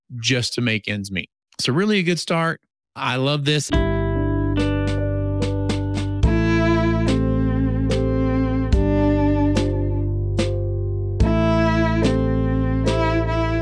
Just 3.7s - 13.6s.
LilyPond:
<<
  \new Staff \with { instrumentName = "Upright piano" } { \time 3/4 \key a \minor \tempo 4 = 72 g8 d'8 b'8 d''8 b'4 | a4 <g' a' c''>4 <g' a' c''>4 | g4 <f' g' c''>4 <f' g' c''>4 | a4 <g' a' c''>4 <g' a' c''>4 | }
  \new Staff \with { instrumentName = "Cello" } { \time 3/4 \key a \minor r2. | e'4 c'4 c'4 | d'4. r4. | e'4 c'4 e'8 e'8 | }
  \new Staff \with { instrumentName = "Pedal steel guitar" } { \time 3/4 \key a \minor e'4 d'2 | r2. | r2. | r2. | }
  \new Staff \with { instrumentName = "Fingered electric bass" } { \clef bass \time 3/4 \key a \minor g,,2. | a,,2. | g,,2. | a,,2. | }
  \new DrumStaff \with { instrumentName = "Drums" } \drummode { \time 3/4 <hh bd>4 \tuplet 3/2 { sn8 sn8 r8 sn8 sn8 sn8 } | <hh bd>4 <hh sn>4 <hh sn>4 | <hh bd>4 <hh sn>4 <hh sn>4 | <hh bd>4 <hh sn>4 <hh sn>4 | }
>>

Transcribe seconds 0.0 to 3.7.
just to make ends meet. So, really a good start. I love this.